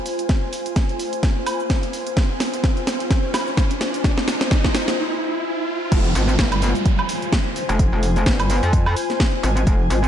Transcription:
Already playing: ambient pad F4 C5 G#5, riser
0.06 open hi-hat, cabasa
0.19 closed hi-hat, cabasa
0.29 kick, snare, closed hi-hat, cabasa
0.53 open hi-hat, cabasa
0.66 closed hi-hat, cabasa
0.76 kick, snare, closed hi-hat, cabasa
0.89 closed hi-hat
0.99 open hi-hat, cabasa
1.13 closed hi-hat, cabasa
1.23 kick, snare, closed hi-hat, cabasa
1.47 open hi-hat, cabasa, high woodblock
1.60 cabasa
1.70 kick, snare, closed hi-hat, cabasa
1.83 closed hi-hat
1.93 open hi-hat, cabasa
2.07 closed hi-hat, cabasa
2.17 kick, snare, closed hi-hat, cabasa
2.40 snare, open hi-hat, cabasa
2.54 closed hi-hat, cabasa
2.64 kick, snare, closed hi-hat, cabasa
2.77 closed hi-hat
2.87 snare, open hi-hat, cabasa
3.00 closed hi-hat, cabasa
3.11 kick, snare, closed hi-hat, cabasa
3.34 snare, open hi-hat, cabasa, high woodblock
3.47 cabasa
3.57 kick, snare, closed hi-hat, cabasa
3.71 closed hi-hat
3.81 snare, open hi-hat, cabasa
3.94 closed hi-hat, cabasa
4.04 kick, snare, closed hi-hat, cabasa
4.18 snare
4.28 snare, open hi-hat, cabasa
4.41 snare, closed hi-hat, cabasa
4.51 kick, snare, closed hi-hat, cabasa
4.64 kick, snare, closed hi-hat
4.75 snare, open hi-hat, cabasa
4.88 snare, closed hi-hat, cabasa
5.92 wobble bass F1, ambient pad F4, kick, closed hi-hat, crash, downlifter, cabasa
6.15 wobble bass G#1, open hi-hat, cabasa
6.29 closed hi-hat, cabasa
6.34 ambient pad G#5
6.39 wobble bass G1, kick, snare, closed hi-hat, cabasa
6.52 closed hi-hat, high woodblock
6.57 ambient pad C5
6.62 open hi-hat, cabasa
6.75 closed hi-hat, cabasa
6.86 kick, closed hi-hat, cabasa
6.99 high woodblock
7.09 open hi-hat, cabasa
7.22 closed hi-hat, cabasa
7.32 kick, snare, closed hi-hat, cabasa
7.56 open hi-hat, cabasa
7.69 wobble bass F1, closed hi-hat, cabasa
7.79 kick, closed hi-hat, cabasa
7.93 wobble bass F1
8.03 open hi-hat, cabasa
8.16 closed hi-hat, cabasa
8.26 wobble bass G1, kick, snare, closed hi-hat, cabasa
8.40 closed hi-hat, high woodblock
8.50 open hi-hat, cabasa
8.63 wobble bass F2, closed hi-hat, cabasa
8.73 kick, closed hi-hat, cabasa
8.86 high woodblock
8.97 open hi-hat, cabasa
9.10 snare, closed hi-hat, cabasa
9.20 kick, snare, closed hi-hat, cabasa
9.43 wobble bass G#1, open hi-hat, cabasa
9.57 closed hi-hat, cabasa
9.67 wobble bass F1, kick, closed hi-hat, cabasa
9.90 wobble bass G#1, open hi-hat, cabasa
10.04 closed hi-hat, cabasa

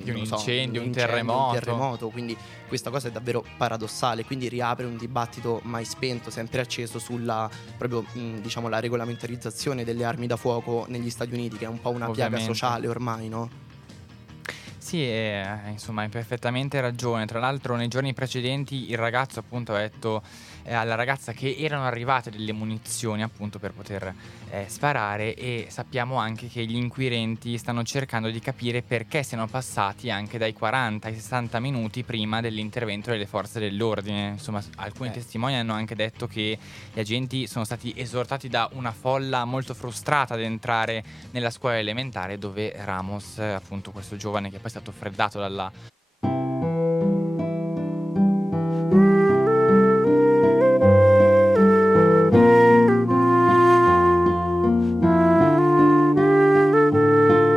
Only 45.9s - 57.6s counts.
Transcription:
46.23 nylon-string guitar C3 E4
46.62 nylon-string guitar E3
47.01 nylon-string guitar G3
47.39 nylon-string guitar E4
47.77 nylon-string guitar D4
48.16 nylon-string guitar G3
48.52 nylon-string guitar E3
48.90 nylon-string guitar G3, flute G4
49.28 nylon-string guitar C3 E4
49.47 flute A4
49.68 nylon-string guitar G3
50.04 nylon-string guitar D4, flute A#4
50.43 nylon-string guitar E4
50.61 flute C5
50.79 nylon-string guitar G2, flute C5
51.20 nylon-string guitar E4
51.56 nylon-string guitar G3, flute A4
51.95 nylon-string guitar E3
52.32 nylon-string guitar A#2 F3 A#3 C4 F4, flute A#4
52.70 nylon-string guitar A#3
52.88 flute G4
53.07 nylon-string guitar C4, flute F4
53.48 nylon-string guitar F4
53.86 nylon-string guitar F2
54.26 nylon-string guitar F4
54.63 nylon-string guitar A#3
55.00 nylon-string guitar F3, flute E4
55.40 nylon-string guitar D3 F4
55.58 flute F4
55.79 nylon-string guitar D4
56.15 nylon-string guitar F4, flute G4
56.55 nylon-string guitar F4
56.73 flute A4
56.92 nylon-string guitar A2, flute A4
57.29 nylon-string guitar F4

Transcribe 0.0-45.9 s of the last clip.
Di un so, incendio, un un terremoto. terremoto, quindi questa cosa è davvero paradossale, quindi riapre un dibattito mai spento, sempre acceso sulla proprio mh, diciamo la regolamentarizzazione delle armi da fuoco negli Stati Uniti che è un po' una piaga Ovviamente. sociale ormai, no? Sì, eh, insomma, hai perfettamente ragione. Tra l'altro, nei giorni precedenti il ragazzo appunto ha detto eh, alla ragazza che erano arrivate delle munizioni appunto per poter eh, sparare e sappiamo anche che gli inquirenti stanno cercando di capire perché siano passati anche dai 40 ai 60 minuti prima dell'intervento delle forze dell'ordine. Insomma, alcuni Eh. testimoni hanno anche detto che gli agenti sono stati esortati da una folla molto frustrata ad entrare nella scuola elementare dove Ramos, appunto questo giovane che è stato stato freddato dalla